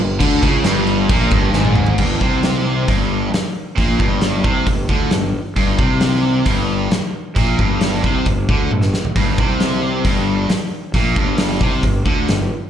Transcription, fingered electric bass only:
0.00 0.18 G1 medium
0.20 0.41 D2 loud
0.43 0.64 C#2 medium
0.65 1.07 G1 medium
1.09 1.30 A#1 medium
1.31 1.52 G1 medium
1.54 1.95 G#1 medium
1.99 2.20 G1 medium
2.21 2.84 C2 medium
2.88 3.30 G1 medium
3.33 muted fingered electric bass stroke soft
3.78 3.99 A#1 loud
4.00 4.42 G1 loud
4.44 4.66 C2 medium
4.67 4.88 G1 medium
4.89 5.11 D2 medium
5.14 5.34 G1 medium
5.56 5.77 G1 medium
5.79 6.42 C2 loud
6.46 6.88 G1 medium
6.93 muted fingered electric bass stroke soft
7.36 7.57 A#1 medium
7.59 8.01 G1 loud
8.03 8.24 C2 medium
8.26 8.47 G1 medium
8.49 8.69 D2 medium
8.74 8.93 G1 medium
9.17 9.37 G1 loud
9.39 10.02 C2 medium
10.05 10.46 G1 medium
10.50 muted fingered electric bass stroke soft
10.94 11.15 A#1 loud
11.17 11.58 G1 loud
11.61 11.82 C2 medium
11.84 12.05 G1 medium
12.06 12.27 D2 medium
12.29 12.50 G1 medium

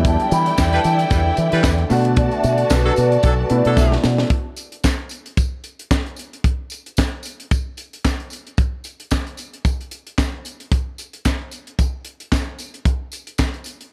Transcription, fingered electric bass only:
0.00 0.16 E2 loud
0.32 0.50 E3 loud
0.58 0.77 E2 medium
0.85 1.04 E3 loud
1.11 1.30 E2 loud
1.38 1.48 E3 loud
1.53 1.61 E3 medium
1.64 1.83 E2 medium
1.91 2.28 B2 medium
2.44 2.63 B2 loud
2.71 2.90 B1 loud
2.98 3.16 B2 loud
3.24 3.43 B1 loud
3.51 3.61 B2 loud
3.66 3.74 B2 medium
3.77 3.96 B1 medium
4.04 4.23 B2 loud

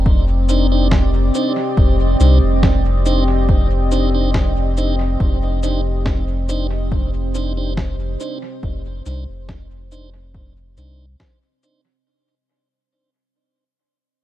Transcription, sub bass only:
0.00 1.31 F1 loud
1.77 2.15 F1 medium
2.20 2.40 C2 medium
2.42 5.16 F1 medium
5.20 8.16 F1 loud
8.63 9.01 F1 medium
9.06 9.26 C2 medium
9.29 10.77 F1 medium
10.78 11.15 C2 loud

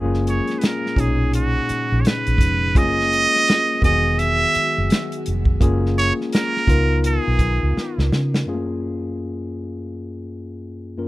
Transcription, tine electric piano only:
0.00 0.97 A#3 medium
0.00 0.96 C#4 medium
0.00 0.97 F4 medium
0.00 0.97 G#4 medium
0.96 2.71 A#2 medium
0.96 2.72 C#4 medium
0.96 2.72 D#4 medium
0.96 2.73 G#4 medium
2.75 2.83 G#3 soft
2.75 3.83 C#4 medium
2.75 3.83 F4 medium
2.75 3.83 G#4 medium
2.82 3.85 A#3 medium
3.81 5.57 D#3 medium
3.81 5.57 B3 medium
3.81 5.58 F#4 medium
3.81 5.59 G#4 medium
5.60 6.68 A#3 medium
5.60 6.68 C#4 medium
5.60 6.68 F4 medium
5.60 6.69 G#4 medium
6.67 8.42 B3 medium
6.67 8.43 D#4 medium
6.67 8.44 F4 medium
6.67 8.44 A#4 medium
8.46 10.92 F#2 medium
8.46 8.54 A3 soft
8.46 10.93 C#4 medium
8.46 10.93 F4 medium
8.46 10.94 G#4 medium
8.53 10.96 A#3 medium
10.97 11.07 F#2 soft
10.97 11.07 A#3 soft
10.97 11.07 C#4 soft
10.97 11.07 F4 soft
10.97 11.07 A#4 soft

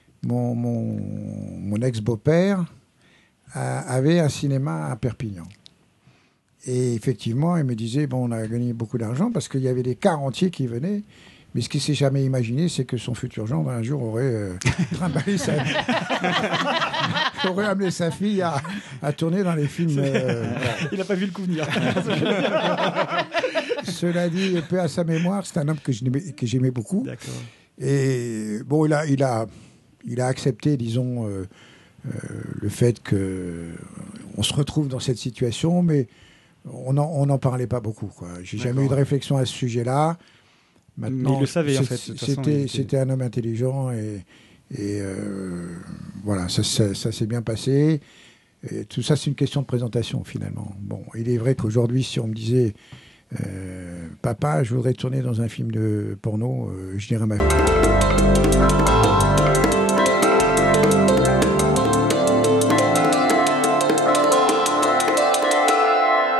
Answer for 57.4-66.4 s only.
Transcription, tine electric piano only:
57.40 57.49 G3 medium
57.40 57.49 F4 medium
57.40 57.50 A4 medium
57.40 57.51 C5 medium
57.40 57.51 E5 medium
57.49 57.63 G3 medium
57.49 57.65 F4 medium
57.49 57.65 A4 medium
57.49 57.66 C5 medium
57.49 57.66 E5 medium
57.64 58.58 G3 medium
57.64 58.59 F4 medium
57.64 58.59 A4 medium
57.69 58.60 C5 medium
57.69 58.61 E5 medium
58.60 58.84 G3 medium
58.60 58.84 F4 medium
58.60 58.85 A4 medium
58.60 58.85 C5 medium
58.60 58.85 E5 medium
58.85 58.99 G3 loud
58.85 59.01 F4 medium
58.85 59.02 A4 medium
58.85 59.02 C5 medium
58.85 59.02 E5 loud
59.01 59.94 G3 medium
59.01 59.95 F4 medium
59.01 59.95 A4 medium
59.05 59.96 C5 medium
59.05 59.97 E5 medium
59.96 60.20 G3 medium
59.96 60.21 F4 medium
59.96 60.21 A4 medium
59.96 60.21 C5 medium
59.96 60.22 E5 medium
60.21 60.36 G3 medium
60.21 60.38 F4 medium
60.21 60.38 A4 medium
60.21 60.38 C5 medium
60.21 60.39 E5 medium
60.37 61.21 G3 medium
60.37 61.23 F4 medium
60.37 61.24 A4 medium
60.41 61.24 C5 medium
60.41 61.25 E5 medium
61.22 61.73 G3 medium
61.22 61.74 F4 medium
61.22 61.74 A4 medium
61.27 61.75 C5 medium
61.27 61.76 G5 medium
61.74 62.67 D3 medium
61.74 62.68 C4 medium
61.74 62.69 F4 medium
61.79 62.70 E5 medium
62.69 62.93 D3 medium
62.69 62.93 C4 medium
62.69 62.94 F4 medium
62.69 62.94 E5 medium
62.94 63.09 D3 medium
62.94 63.10 C4 medium
62.94 63.11 F4 medium
62.94 63.11 E5 medium
63.10 64.03 D3 medium
63.10 64.04 C4 medium
63.10 64.05 F4 medium
63.16 64.06 E5 medium
64.05 64.29 D3 medium
64.05 64.30 C4 medium
64.05 64.30 F4 medium
64.05 64.31 E5 medium
64.30 64.45 D3 loud
64.30 64.47 C4 medium
64.30 64.47 F4 medium
64.30 64.48 E5 loud
64.46 65.40 D3 medium
64.46 65.41 C4 medium
64.46 65.41 F4 medium
64.52 65.42 E5 medium
65.42 65.66 D3 medium
65.42 65.66 C4 medium
65.42 65.67 F4 medium
65.42 65.67 E5 medium
65.67 65.81 D3 medium
65.67 65.83 C4 medium
65.67 65.84 F4 medium
65.67 65.84 E5 medium
65.83 66.39 D3 medium
65.83 66.39 C4 medium
65.83 66.39 F4 medium
65.88 66.39 E5 medium

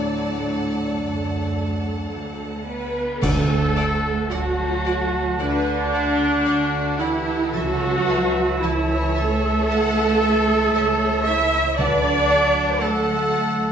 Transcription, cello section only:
0.00 0.91 A2 medium
0.95 2.09 F#2 medium
2.10 2.66 D2 medium
2.66 3.18 B3 medium
3.21 4.31 A3 medium
4.30 5.38 F#3 medium
5.38 7.00 D3 loud
7.00 7.53 E3 medium
7.53 8.62 F#3 medium
8.63 9.18 E3 medium
9.18 11.27 A3 loud
11.28 11.79 E4 medium
11.79 12.80 D4 loud
12.82 13.71 A3 medium

